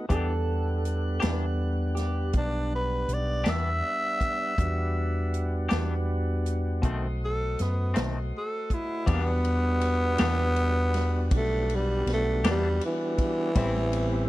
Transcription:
0.09 E2 E3 G3 B3 D4 G4 A4 F#5, kick, closed hi-hat
0.85 closed hi-hat
1.20 E2 E3 B3 D4 G4, snare, closed hi-hat
1.95 G4, snare, closed hi-hat
2.33 B1, kick, closed hi-hat
2.37 D4
2.76 B4
3.08 B1, closed hi-hat
3.14 D5
3.44 E2 E3 B3 D4 G4, snare, closed hi-hat
3.50 E5
4.21 kick, closed hi-hat
4.58 E2 G3 B3 D4 F#4, kick, closed hi-hat
5.34 closed hi-hat
5.69 E2 E3 B3 D4 G4, snare, closed hi-hat
6.46 closed hi-hat
6.82 B1 B2 D#3 A3 C4 F#4 C5 D#5, kick, closed hi-hat
7.25 A4
7.59 F#2 B3, snare, closed hi-hat
7.94 B1 B2 D#3 A3 C4, snare, closed hi-hat
8.38 A4
8.70 E4, kick, closed hi-hat
9.06 E2 E3 G3 B3 D4 F#4 G4, kick, ride
9.14 B3
9.45 ride
9.81 ride
10.18 E2 E3 B3 D4 G4, snare, ride
10.56 ride
10.94 snare, ride
11.31 B1, kick, ride
11.37 A3
11.69 ride
11.75 G3
12.06 B1, snare, ride
12.14 A3
12.43 E2 E3 B3 D4 G4, snare, ride
12.50 G3
12.81 ride
12.86 E3
13.18 kick, ride
13.55 A1 A2 G3 B3 C4 E4, kick, ride
13.93 ride

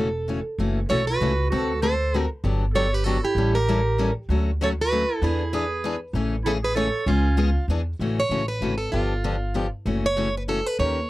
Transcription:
Already playing: E1 A4
0.28 C#3 E3 A3 C#4 F#4
0.59 F#1 C#3 E3 A3 C#4 F#4
0.89 B1 C#3 E3 A3 C#4 F#4 A4 C#5
1.07 F#4 B4
1.21 C#2 C#3 E3 A3 C#4 F#4
1.50 D2 D3 A3 C4 F#4 A4
1.81 D3 A3 C4 F#4 A4 C5
2.14 D3 A3 C4 F#4 A4
2.44 G1 D3 F#3 B3 D4 G4
2.74 D3 F#3 B3 D4 G4 A4 C#5
2.93 G4 B4
3.04 D3 F#3 B3 D4 F#4 G4 A4
3.23 E4 G4
3.35 A1 E3 G3 C#4 E4 A4
3.55 G4 A#4
3.68 E3 G3 C#4 E4 A4
3.98 E3 G3 C#4 E4 A4
4.29 D2 D3 F#3 A3 C#4 F#4
4.61 D3 F#3 A3 C#4 F#4 A4 C#5
4.81 F#4 B4
4.92 D3 F#3 A3 C#4 F#4
5.22 E2 E3 B3 D4 E4 G#4
5.53 E3 B3 D4 G#4 B4
5.84 E3 B3 D4 G#4
6.13 A1 C#3 E3 A3 C#4 G#4
6.45 C#3 E3 A3 C#4 E4 G#4 A4
6.63 G#4 B4
6.75 C#3 E3 A3 C#4 G#4 A4 C#5
7.06 C#2 C#3 G#3 B3 C#4 F4 G#4
7.37 C#3 G#3 B3 F4 G#4
7.68 E2 E3 B3 D4 G#4
7.99 A1 C#3 E3 A3 C#4 F#4
8.20 C#5
8.29 A1 C#3 E3 A3 C#4 F#4
8.48 B4
8.61 G#1 C#3 E3 A3 C#4 F#4
8.78 A4
8.92 G1 D3 F3 B3 D4 F4 G4
9.24 D3 F3 B3 D4 G4
9.54 D3 F3 B3 D4 G4
9.86 F#1 C#3 E3 A3 C#4 F#4
10.06 C#5
10.17 C#3 E3 A3 C#4 F#4
10.37 B4
10.48 C#3 E3 A3 C#4 F#4 A4
10.66 B4
10.78 D#2 D#3 A#3 C#4 G4 A#4 C#5

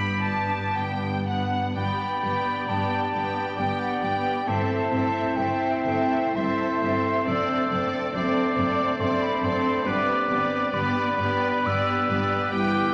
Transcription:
Already playing: G1 G2 B3 D4 G4 B5
0.21 B3 D4 A5
0.75 G1 G2 G5
1.27 B3 D4 F#5
1.75 G1 G2 G3 B3 D4 G4 D5 G5 B5
2.23 G1 G2 B3 G4 G5
2.68 G1 G2 B3 G4 G5 A5
3.13 G1 G2 B3 G4 G5
3.57 G1 G2 G3 B3 G4 D5 G5
3.81 F#5
4.02 G1 G2 B3 G4 G5
4.47 G1 G2 A3 C4 E4 A4 C5 E5 A5
4.91 G1 G2 C4 A4 E5
5.36 G1 G2 A3 C4 A4 C5 E5 G5
5.84 G1 G2 C4 A4 E5
6.34 G1 G2 A3 C4 A4 C5 E5 C6
6.81 G1 G2 C4 A4 E5
7.26 F#1 F#2 A3 C4 D4 A4 C5 D5 E6
7.71 F#1 F#2 C4 A4 D5
8.13 F#1 F#2 A3 C4 A4 C5 D5 D6
8.56 F#1 F#2 C4 A4 D5
8.99 F#1 F#2 A3 C4 A4 C5 D5 C6
9.21 B5
9.42 F#1 F#2 C4 A4 D5 C6
9.85 G1 G2 G3 B3 G4 B4 D5 D6
10.28 G1 G2 B3 G4 D5
10.72 G1 G2 G3 B3 G4 B4 D5 B5
11.17 G1 G2 B3 G4 D5
11.64 G1 G2 B3 G4 D5 E6
12.08 G1 G2 B3 G4 D5
12.51 G1 G2 E3 G3 E4 G4 B4 G5 D6

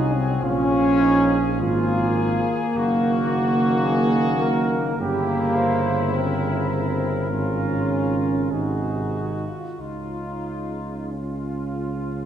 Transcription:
Already playing: C2 F#3 D#4 F#4 G#4
0.15 C4
0.42 A#1 F3 C#4 F4 G#4
1.00 D#4
1.58 G#1 F3 A#3 F4 G#4
2.75 F#1 D#3 F#4
3.85 G#4
4.42 A#4
4.98 G1 C#3 A#3 E4 G4
5.56 C5
6.13 C4 A#4
7.28 G#1 C#3 C#4 F4
8.51 G#1 C3 D#4 F#4 G#4
9.47 F4
9.79 C#2 C#3 D#4 F4
11.10 C#3 C#4 F4

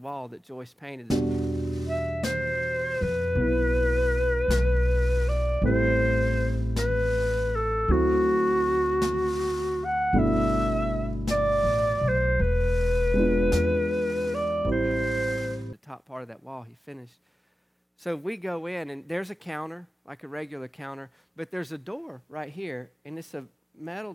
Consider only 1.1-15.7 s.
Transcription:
Already playing: A4
1.10 E2 B2 G3 D4 F#4, brush sweep, snare
1.88 E5
2.23 C5, brush sweep, snare, hi-hat pedal
3.01 F2 B4
3.35 B1 B3, brush sweep
3.40 E4
4.48 B1, brush sweep, snare, hi-hat pedal
5.29 D5
5.62 A1 G3 A3 C4 E4 C5, brush sweep
6.76 B4, brush sweep, snare, hi-hat pedal
7.56 A4
7.88 D2 F#3 A3 C4 E4 F#4, brush sweep
9.02 brush sweep, snare, hi-hat pedal
9.85 F#5
10.13 G1 B2 A3 D4 E4, brush sweep
10.19 E5
11.27 D5, brush sweep, snare, hi-hat pedal
11.63 A1
12.01 B1
12.08 C5
12.39 E1 B4, brush sweep
13.14 G#3 B3 D4
13.19 F4
13.52 E2, brush sweep, snare, hi-hat pedal
14.34 D5
14.64 A1 G3 C4 E4, brush sweep
14.72 C5

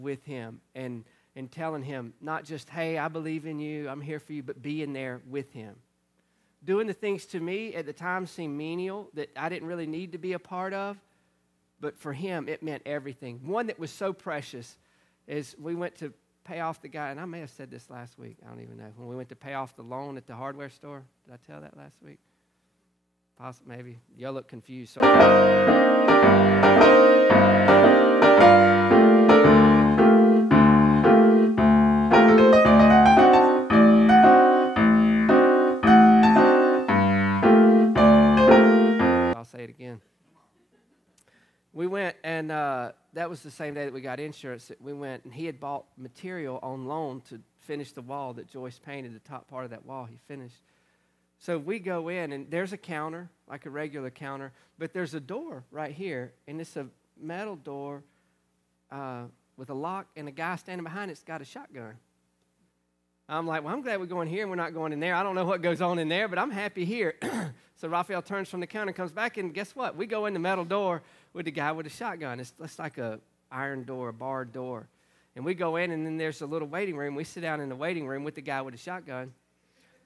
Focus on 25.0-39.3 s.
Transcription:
25.02 D4 G4 A#4 D5
25.14 G1
25.19 D#4 A#4 C5 D#5
25.67 A#3 C4 D4 D#4
26.08 D4 G4 A#4 D5
26.22 G1 G2
26.63 D4 G4 A#4 D5
26.76 A#3 C4 D4 D#4
26.81 D#4 A#4 C5 D#5
27.30 G1 G2
27.68 D4 G4 A#4 D5
27.83 A#3 C4 D4 D#4
28.22 D4 G4 A#4 D5
28.37 G2 F4 A#4 D5 F5
28.90 A3 A#3 F4 G4
29.28 D4 A4 A#4 D5
29.44 D2 D3
29.97 A3 A#3 F4 G4
30.51 D2 D3
31.03 A3 A#3 F4 G4
31.57 D2
32.11 A3 A#3 F4 G4 A#4
32.28 A4
32.38 C5
32.53 D#5
32.65 D2 D5
32.79 D#5
32.90 F#5
33.06 G5
33.16 C4 D4 D#4 F#4 F#5
33.33 A5
33.70 A1 D5
34.09 F#5
34.22 C4 D4 D#4 F#4
34.76 A1
35.29 C4 D4 D#4 F#4
35.83 A1
35.87 F#5
36.23 A5
36.35 C4 D4 D#4 F#4
36.89 G2
37.42 A3 A#3 F4 G4
37.95 D2 D5
38.37 C5
38.47 A3 A#3 F4 G4
38.51 A#4
39.00 F2

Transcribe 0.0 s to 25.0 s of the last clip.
with him and, and telling him not just, hey, I believe in you, I'm here for you, but being there with him. Doing the things to me at the time seemed menial that I didn't really need to be a part of, but for him, it meant everything. One that was so precious is we went to pay off the guy, and I may have said this last week. I don't even know. When we went to pay off the loan at the hardware store, did I tell that last week? Possibly, maybe. Y'all look confused, so